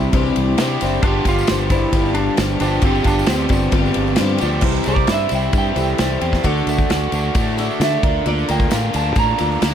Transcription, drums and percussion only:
0.13 kick loud
0.13 ride loud
0.13 tambourine soft
0.26 tambourine soft
0.36 ride medium
0.58 snare loud
0.58 ride loud
0.58 tambourine medium
0.81 ride medium
0.81 tambourine medium
0.94 tambourine soft
1.03 kick loud
1.03 ride loud
1.25 kick medium
1.25 ride medium
1.25 tambourine medium
1.38 tambourine medium
1.47 snare loud
1.47 ride loud
1.47 tambourine medium
1.61 tambourine soft
1.70 kick medium
1.70 ride medium
1.70 tambourine medium
1.93 kick loud
1.93 ride loud
1.93 tambourine soft
2.06 tambourine soft
2.15 ride medium
2.37 snare loud
2.37 ride loud
2.37 tambourine medium
2.51 tambourine soft
2.60 ride medium
2.60 tambourine medium
2.82 kick loud
2.82 ride loud
2.82 tambourine soft
2.95 tambourine soft
3.04 kick medium
3.04 ride medium
3.04 tambourine medium
3.19 tambourine medium
3.26 snare loud
3.26 ride loud
3.26 tambourine loud
3.41 tambourine soft
3.49 kick medium
3.49 ride medium
3.49 tambourine medium
3.63 tambourine soft
3.72 kick loud
3.72 ride loud
3.72 tambourine soft
3.86 tambourine soft
3.94 ride medium
4.08 tambourine soft
4.16 snare loud
4.16 ride loud
4.16 tambourine loud
4.38 ride medium
4.38 tambourine medium
4.61 kick loud
4.61 crash loud
4.61 tambourine soft
4.74 tambourine soft
4.84 ride medium
4.84 tambourine medium
4.96 kick medium
5.07 snare loud
5.07 ride loud
5.07 tambourine medium
5.20 tambourine soft
5.29 ride medium
5.29 tambourine medium
5.43 tambourine soft
5.53 kick loud
5.53 ride loud
5.53 tambourine medium
5.66 tambourine soft
5.76 ride medium
5.76 tambourine medium
5.90 tambourine soft
5.98 snare loud
5.98 ride loud
5.98 tambourine medium
6.21 ride medium
6.33 kick medium
6.33 snare soft
6.33 tambourine soft
6.44 kick loud
6.44 ride loud
6.44 tambourine soft
6.58 tambourine soft
6.67 ride medium
6.67 tambourine medium
6.78 kick medium
6.90 snare loud
6.90 ride loud
6.90 tambourine medium
7.12 ride medium
7.12 tambourine medium
7.25 tambourine soft
7.35 kick loud
7.35 ride loud
7.35 tambourine medium
7.48 tambourine soft
7.58 ride medium
7.58 tambourine medium
7.71 tambourine soft
7.81 snare loud
7.81 ride loud
7.81 tambourine medium
7.93 tambourine soft
8.03 kick loud
8.03 ride medium
8.26 ride loud
8.26 tambourine soft
8.38 tambourine soft
8.49 ride medium
8.49 tambourine medium
8.60 kick medium
8.60 tambourine soft
8.71 snare loud
8.71 ride loud
8.71 tambourine loud
8.83 tambourine soft
8.94 ride medium
8.94 tambourine medium
9.04 tambourine soft
9.16 kick loud
9.16 ride loud
9.16 tambourine medium
9.28 tambourine soft
9.38 ride medium
9.38 tambourine medium
9.52 tambourine soft
9.62 snare loud
9.62 ride loud
9.62 tambourine medium

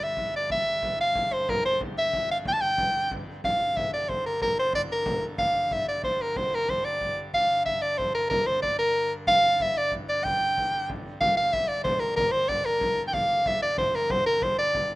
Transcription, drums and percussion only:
0.01 frame drum soft
0.17 frame drum medium
0.34 frame drum soft
0.50 frame drum medium
0.82 frame drum medium
0.99 frame drum soft
1.15 frame drum medium
1.32 frame drum soft
1.49 frame drum medium
1.81 frame drum medium
1.97 frame drum soft
2.13 frame drum medium
2.30 frame drum soft
2.45 frame drum medium
2.62 frame drum soft
2.78 frame drum medium
3.11 frame drum medium
3.27 frame drum soft
3.44 frame drum medium
3.61 frame drum soft
3.77 frame drum medium
4.09 frame drum medium
4.26 frame drum soft
4.42 frame drum medium
4.58 frame drum soft
4.73 frame drum medium
5.06 frame drum medium
5.22 frame drum soft
5.38 frame drum medium
5.55 frame drum soft
5.71 frame drum medium
6.03 frame drum medium
6.20 frame drum soft
6.36 frame drum medium
6.69 frame drum medium
7.01 frame drum medium
7.33 frame drum medium
7.50 frame drum soft
7.66 frame drum medium
7.99 frame drum medium
8.15 frame drum soft
8.31 frame drum medium
8.48 frame drum soft
8.63 frame drum medium
9.12 frame drum soft
9.27 frame drum medium
9.43 frame drum soft
9.60 frame drum medium
9.92 frame drum medium
10.09 frame drum soft
10.25 frame drum medium
10.58 frame drum medium
10.74 frame drum soft
10.90 frame drum medium
11.21 frame drum medium
11.38 frame drum soft
11.53 frame drum medium
11.85 frame drum medium
12.01 frame drum soft
12.17 frame drum medium
12.34 frame drum soft
12.49 frame drum medium
12.81 frame drum medium
12.98 frame drum soft
13.13 frame drum medium
13.30 frame drum soft
13.46 frame drum medium
13.78 frame drum medium
13.94 frame drum soft
14.10 frame drum medium
14.42 frame drum medium
14.75 frame drum medium
14.91 frame drum soft

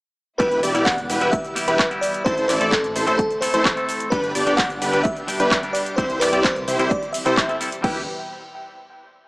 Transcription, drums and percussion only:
0.40 kick loud
0.40 closed hi-hat medium
0.40 cabasa soft
0.51 closed hi-hat soft
0.51 cabasa soft
0.63 open hi-hat loud
0.63 cabasa medium
0.75 closed hi-hat medium
0.75 cabasa soft
0.86 kick loud
0.86 clap loud
0.86 closed hi-hat medium
0.86 cabasa soft
0.98 closed hi-hat soft
0.98 cabasa soft
1.10 open hi-hat medium
1.10 cabasa medium
1.21 closed hi-hat medium
1.21 cabasa soft
1.33 kick loud
1.33 closed hi-hat medium
1.33 cabasa soft
1.45 closed hi-hat soft
1.45 cabasa soft
1.56 open hi-hat loud
1.56 cabasa medium
1.68 closed hi-hat medium
1.68 cabasa soft
1.79 kick loud
1.79 clap loud
1.79 closed hi-hat medium
1.79 cabasa soft
1.79 high woodblock medium
1.91 closed hi-hat soft
1.91 cabasa soft
2.03 open hi-hat loud
2.03 cabasa medium
2.14 closed hi-hat medium
2.14 cabasa soft
2.26 kick loud
2.26 closed hi-hat medium
2.26 cabasa soft
2.38 closed hi-hat soft
2.38 cabasa soft
2.49 clap medium
2.49 open hi-hat loud
2.49 cabasa medium
2.61 closed hi-hat medium
2.61 cabasa soft
2.72 kick loud
2.72 clap loud
2.72 closed hi-hat medium
2.72 cabasa soft
2.84 closed hi-hat soft
2.84 cabasa soft
2.96 open hi-hat medium
2.96 cabasa medium
3.07 closed hi-hat medium
3.07 cabasa soft
3.19 kick loud
3.19 closed hi-hat medium
3.19 cabasa soft
3.31 closed hi-hat soft
3.31 cabasa soft
3.42 open hi-hat loud
3.42 cabasa medium
3.54 closed hi-hat medium
3.54 cabasa soft
3.65 kick loud
3.65 clap loud
3.65 closed hi-hat soft
3.65 cabasa soft
3.65 high woodblock medium
3.77 closed hi-hat soft
3.77 cabasa soft
3.89 open hi-hat loud
3.89 cabasa medium
4.00 closed hi-hat medium
4.00 cabasa soft
4.12 kick loud
4.12 closed hi-hat soft
4.12 cabasa soft
4.24 closed hi-hat soft
4.24 cabasa soft
4.35 open hi-hat loud
4.35 cabasa medium
4.47 closed hi-hat medium
4.47 cabasa soft
4.58 kick loud
4.58 clap loud
4.58 closed hi-hat medium
4.58 cabasa soft
4.70 closed hi-hat soft
4.70 cabasa soft
4.82 open hi-hat loud
4.82 cabasa medium
4.93 closed hi-hat medium
4.93 cabasa soft
5.05 kick loud
5.05 closed hi-hat medium
5.05 cabasa soft
5.17 closed hi-hat soft
5.17 cabasa soft
5.28 open hi-hat loud
5.28 cabasa medium
5.40 closed hi-hat soft
5.40 cabasa soft
5.51 kick loud
5.51 clap loud
5.51 closed hi-hat medium
5.51 cabasa soft
5.51 high woodblock medium
5.63 closed hi-hat soft
5.63 cabasa soft
5.75 open hi-hat loud
5.75 cabasa medium
5.86 closed hi-hat medium
5.86 cabasa soft
5.98 kick loud
5.98 closed hi-hat soft
5.98 cabasa soft
6.10 closed hi-hat soft
6.10 cabasa soft
6.21 clap medium
6.21 open hi-hat loud
6.21 cabasa medium
6.33 closed hi-hat medium
6.33 cabasa soft
6.44 kick loud
6.44 clap loud
6.44 closed hi-hat medium
6.44 cabasa soft
6.56 closed hi-hat soft
6.56 cabasa soft
6.68 open hi-hat medium
6.68 cabasa medium
6.79 closed hi-hat soft
6.79 cabasa soft
6.91 kick loud
6.91 closed hi-hat medium
6.91 cabasa soft
7.03 closed hi-hat soft
7.03 cabasa soft
7.14 open hi-hat loud
7.14 cabasa medium
7.26 closed hi-hat medium
7.26 cabasa soft
7.37 kick loud
7.37 clap loud
7.37 closed hi-hat medium
7.37 cabasa soft
7.37 high woodblock medium
7.49 closed hi-hat soft
7.49 cabasa soft
7.61 open hi-hat medium
7.61 cabasa medium
7.72 closed hi-hat soft
7.72 cabasa soft
7.84 kick loud
7.84 crash medium

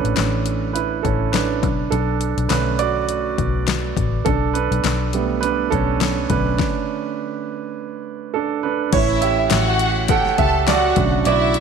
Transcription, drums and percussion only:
0.05 closed hi-hat soft
0.16 snare loud
0.16 clap medium
0.16 closed hi-hat medium
0.46 closed hi-hat medium
0.76 closed hi-hat medium
1.05 kick medium
1.05 closed hi-hat medium
1.34 snare medium
1.34 clap medium
1.34 closed hi-hat medium
1.63 kick medium
1.63 closed hi-hat medium
1.92 closed hi-hat medium
2.21 closed hi-hat medium
2.38 closed hi-hat soft
2.50 snare loud
2.50 clap medium
2.50 closed hi-hat medium
2.79 closed hi-hat medium
3.09 closed hi-hat medium
3.38 kick medium
3.38 closed hi-hat medium
3.68 snare medium
3.68 clap medium
3.68 closed hi-hat medium
3.97 kick medium
3.97 closed hi-hat medium
4.26 kick loud
4.26 closed hi-hat medium
4.55 closed hi-hat medium
4.72 closed hi-hat soft
4.84 snare loud
4.84 clap medium
4.84 closed hi-hat medium
5.13 closed hi-hat medium
5.43 closed hi-hat medium
5.72 kick medium
5.72 closed hi-hat medium
6.01 snare loud
6.01 clap medium
6.01 closed hi-hat medium
6.30 kick medium
6.30 closed hi-hat medium
6.59 kick loud
6.59 snare medium
8.93 kick loud
8.93 closed hi-hat medium
8.93 crash loud
9.22 closed hi-hat medium
9.50 snare loud
9.50 clap medium
9.50 closed hi-hat medium
9.79 closed hi-hat medium
10.08 kick loud
10.08 closed hi-hat medium
10.25 snare soft
10.38 kick medium
10.38 closed hi-hat medium
10.67 snare loud
10.67 clap medium
10.67 closed hi-hat medium
10.96 kick loud
10.96 closed hi-hat medium
11.25 closed hi-hat medium
11.54 closed hi-hat medium

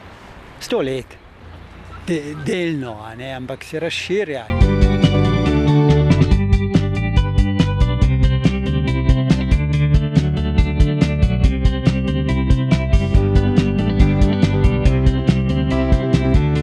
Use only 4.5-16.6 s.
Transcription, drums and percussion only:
4.61 kick loud
4.61 closed hi-hat medium
4.81 kick medium
4.81 closed hi-hat medium
5.02 snare loud
5.02 closed hi-hat medium
5.24 closed hi-hat medium
5.46 closed hi-hat medium
5.68 closed hi-hat medium
5.89 snare medium
6.10 snare medium
6.21 snare medium
6.31 kick medium
6.31 closed hi-hat medium
6.52 kick medium
6.52 closed hi-hat medium
6.74 snare loud
6.74 closed hi-hat medium
6.95 closed hi-hat medium
7.16 kick medium
7.16 closed hi-hat medium
7.38 kick medium
7.38 closed hi-hat medium
7.59 snare medium
7.59 closed hi-hat medium
7.80 kick medium
7.80 closed hi-hat medium
8.02 kick medium
8.02 closed hi-hat medium
8.23 kick medium
8.23 closed hi-hat medium
8.44 snare loud
8.44 closed hi-hat medium
8.66 closed hi-hat medium
8.88 closed hi-hat medium
9.09 kick medium
9.09 closed hi-hat medium
9.30 snare medium
9.30 closed hi-hat medium
9.51 kick medium
9.51 closed hi-hat medium
9.73 closed hi-hat medium
9.94 kick medium
9.94 closed hi-hat medium
10.15 snare medium
10.15 closed hi-hat medium
10.37 closed hi-hat medium
10.58 kick medium
10.58 closed hi-hat medium
10.80 kick medium
10.80 closed hi-hat medium
11.01 snare medium
11.01 closed hi-hat medium
11.22 kick medium
11.22 closed hi-hat medium
11.44 kick medium
11.44 closed hi-hat medium
11.65 kick medium
11.65 closed hi-hat medium
11.86 snare loud
11.86 closed hi-hat medium
12.08 closed hi-hat medium
12.29 closed hi-hat medium
12.50 kick medium
12.50 closed hi-hat medium
12.71 snare medium
12.71 closed hi-hat medium
12.93 kick medium
12.93 open hi-hat medium
13.14 kick loud
13.14 closed hi-hat medium
13.35 kick medium
13.35 closed hi-hat medium
13.57 snare loud
13.57 closed hi-hat medium
13.78 closed hi-hat medium
13.99 kick medium
13.99 closed hi-hat medium
14.21 kick medium
14.21 closed hi-hat medium
14.42 snare medium
14.42 closed hi-hat medium
14.64 kick medium
14.64 closed hi-hat medium
14.85 kick medium
14.85 closed hi-hat medium
15.06 kick medium
15.06 closed hi-hat medium
15.27 snare loud
15.27 closed hi-hat medium
15.49 closed hi-hat medium
15.70 closed hi-hat medium
15.92 kick medium
15.92 closed hi-hat medium
16.13 snare medium
16.13 closed hi-hat medium
16.34 kick loud
16.34 closed hi-hat medium
16.56 closed hi-hat medium

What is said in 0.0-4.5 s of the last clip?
sto let, De, delno, ampak se razširja.